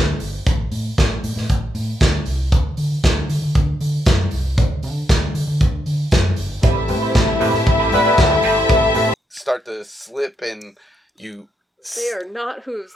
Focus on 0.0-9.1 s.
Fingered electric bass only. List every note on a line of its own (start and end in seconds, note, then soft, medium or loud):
0.00 0.13 D2 medium
0.20 0.38 G1 medium
0.47 0.64 A1 loud
0.72 0.89 A2 medium
0.98 1.15 A1 medium
1.23 1.32 A2 loud
1.36 1.45 A2 loud
1.50 1.67 A1 medium
1.75 1.92 A2 loud
2.01 2.18 D2 medium
2.26 2.52 C2 medium
2.52 2.70 D2 loud
2.78 2.95 D3 medium
3.04 3.21 D2 loud
3.29 3.38 D3 loud
3.42 3.51 D3 loud
3.56 3.73 D2 medium
3.81 3.98 D3 loud
4.06 4.24 F#2 medium
4.33 4.58 C2 medium
4.58 4.85 D2 loud
4.83 5.01 D3 medium
5.09 5.27 D2 loud
5.34 5.43 D3 medium
5.47 5.62 D3 medium
5.61 5.78 D2 medium
5.86 6.04 D3 medium
6.12 6.30 F#2 loud
6.38 6.55 G1 medium
6.63 6.91 A1 medium
6.89 7.07 A2 medium
7.15 7.32 A1 loud
7.41 7.50 A2 loud
7.53 7.62 A2 loud
7.67 7.93 A1 loud
7.92 8.09 A2 loud
8.18 8.36 D2 medium
8.44 8.61 G1 medium
8.70 8.87 A1 loud
8.95 9.13 A2 medium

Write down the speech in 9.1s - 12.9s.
start to slip, and you. They are not hooves.